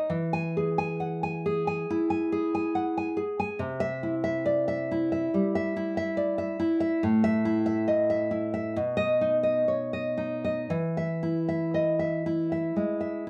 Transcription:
Already playing: D#4 C#5 D#5
0.10 E3
0.33 G#5
0.57 G#4
0.78 G#5
1.00 F#5
1.23 G#5
1.46 G#4
1.67 G#5
1.90 E4
2.10 G#5
2.32 G#4
2.55 G#5
2.75 F#5
2.97 G#5
3.17 G#4
3.40 G#5
3.59 C3
3.80 E5
4.03 E4
4.24 E5
4.46 D5
4.68 E5
4.91 E4
5.12 E5
5.34 G3
5.55 E5
5.76 E4
5.97 E5
6.17 D5
6.38 E5
6.60 E4
6.80 E5
7.03 A2
7.24 E5
7.45 E4
7.66 E5
7.88 D#5
8.10 E5
8.31 E4
8.54 E5
8.76 B2
8.97 D#5
9.21 D#4
9.43 D#5
9.68 C#5
9.93 D#5
10.17 D#4
10.45 D#5
10.70 E3
10.97 E5
11.23 E4
11.49 E5
11.74 D#5
11.99 E5
12.26 E4
12.52 E5
12.76 G#3
13.01 E5

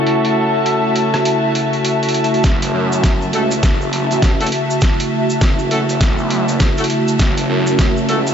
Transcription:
Already playing: C#3 A3 C#4 E4 F#4 A4 E5 A5
0.07 closed hi-hat
0.25 closed hi-hat
0.66 closed hi-hat
0.96 closed hi-hat
1.14 cross-stick, closed hi-hat
1.25 closed hi-hat
1.55 closed hi-hat
1.73 closed hi-hat
1.85 closed hi-hat
2.03 closed hi-hat
2.09 closed hi-hat
2.14 closed hi-hat
2.24 closed hi-hat
2.34 closed hi-hat
2.44 F#1 C#3 A3 E4 F#4, kick, snare, closed hi-hat, cabasa
2.62 closed hi-hat, cabasa
2.74 F#2
2.92 cabasa
3.04 kick, snare, closed hi-hat, cabasa
3.22 cabasa
3.33 C#2 A3 C#4 E4 F#4 A4, closed hi-hat
3.51 closed hi-hat, cabasa
3.63 F#1, kick, snare, closed hi-hat, cabasa
3.81 cabasa
3.93 closed hi-hat
4.11 A1, closed hi-hat, cabasa
4.22 kick, snare, closed hi-hat, cabasa
4.41 A3 C#4 E4 F#4 A4, closed hi-hat, cabasa
4.46 closed hi-hat
4.52 closed hi-hat
4.70 cabasa
4.81 kick, snare, closed hi-hat, cabasa
5.00 closed hi-hat, cabasa
5.30 cabasa
5.41 F#1, kick, snare, closed hi-hat, cabasa
5.59 cabasa
5.71 A3 C#4 E4 F#4 A4, closed hi-hat
5.89 F#1, closed hi-hat, cabasa
6.01 kick, snare, closed hi-hat, cabasa
6.18 B1, cabasa
6.30 closed hi-hat
6.48 F#1, closed hi-hat, cabasa
6.60 kick, snare, closed hi-hat, cabasa
6.77 A3 C#4 E4 F#4 A4, closed hi-hat, cabasa
6.84 closed hi-hat
6.90 closed hi-hat
7.08 cabasa
7.19 F#1, kick, snare, closed hi-hat, cabasa
7.37 closed hi-hat, cabasa
7.49 F#2
7.67 cabasa
7.79 kick, snare, closed hi-hat, cabasa
7.97 cabasa
8.08 C#2 A3 C#4 E4 F#4 A4, closed hi-hat
8.27 closed hi-hat, cabasa

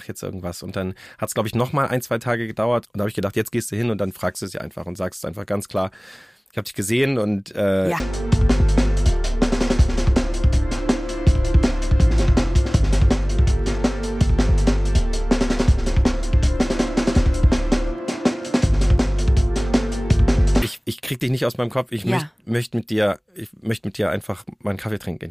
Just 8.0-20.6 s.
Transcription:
Already playing: G1 A#3 F4 G4 A4
8.13 closed hi-hat
8.32 G1, kick, closed hi-hat
8.41 kick
8.49 snare, closed hi-hat
8.60 G1
8.69 closed hi-hat
8.78 snare, closed hi-hat
8.97 closed hi-hat
9.06 D1, closed hi-hat
9.24 closed hi-hat
9.42 snare, closed hi-hat
9.52 snare, closed hi-hat
9.60 snare, closed hi-hat
9.70 snare, closed hi-hat
9.79 D1 D4 E4 C5, kick, closed hi-hat
9.88 snare
9.97 snare, closed hi-hat
10.07 kick
10.16 snare, closed hi-hat
10.34 closed hi-hat
10.44 kick
10.52 kick, closed hi-hat
10.71 snare, closed hi-hat
10.89 snare, closed hi-hat
11.09 closed hi-hat
11.27 D1, kick, closed hi-hat
11.35 kick
11.45 closed hi-hat
11.54 D1, kick
11.63 snare, closed hi-hat
11.82 closed hi-hat
11.91 kick
12.00 A1, kick, closed hi-hat
12.10 snare
12.18 F1, snare, closed hi-hat
12.28 kick
12.37 snare, closed hi-hat
12.55 kick, closed hi-hat
12.65 snare
12.74 G1 A#3 G4 A4, kick, closed hi-hat
12.83 snare
12.93 snare, closed hi-hat
13.01 kick
13.11 snare, closed hi-hat
13.29 closed hi-hat
13.39 kick
13.47 kick, closed hi-hat
13.66 snare, closed hi-hat
13.84 snare, closed hi-hat
14.03 closed hi-hat
14.21 G1, kick, closed hi-hat
14.29 kick
14.39 snare, closed hi-hat
14.49 G1
14.58 closed hi-hat
14.67 snare, closed hi-hat
14.85 closed hi-hat
14.95 D1, closed hi-hat
15.13 closed hi-hat
15.31 snare, closed hi-hat
15.41 snare, closed hi-hat
15.50 snare, closed hi-hat
15.59 snare, closed hi-hat
15.68 D1 D4 E4 F4 C5, kick, closed hi-hat
15.77 snare
15.86 snare, closed hi-hat
15.96 kick
16.05 snare, closed hi-hat
16.23 closed hi-hat
16.33 kick
16.43 kick, closed hi-hat
16.60 snare, closed hi-hat
16.70 snare, closed hi-hat
16.79 snare, closed hi-hat
16.97 snare, closed hi-hat
17.07 snare, closed hi-hat
17.15 D1, snare, closed hi-hat
17.26 kick
17.34 closed hi-hat
17.43 D1, kick
17.52 snare, closed hi-hat
17.72 snare, closed hi-hat
18.08 snare, closed hi-hat
18.25 snare, closed hi-hat
18.45 closed hi-hat
18.54 snare, closed hi-hat
18.62 G1 A#3 G4 A4, kick, closed hi-hat
18.72 snare
18.81 snare, closed hi-hat
18.90 kick
18.99 snare, closed hi-hat
19.18 closed hi-hat
19.28 kick
19.37 kick, closed hi-hat
19.56 snare, closed hi-hat
19.74 snare, closed hi-hat
19.92 closed hi-hat
20.10 G1, kick, closed hi-hat
20.19 kick
20.28 snare, closed hi-hat
20.38 G1
20.47 closed hi-hat
20.55 snare, closed hi-hat

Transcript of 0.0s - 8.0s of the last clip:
jetzt irgendwas. Und dann hat es, glaube ich, noch mal ein, zwei Tage gedauert. Und da habe ich gedacht, jetzt gehst du hin und dann fragst du sie einfach und sagst einfach ganz klar, ich habe dich gesehen und äh, Ja.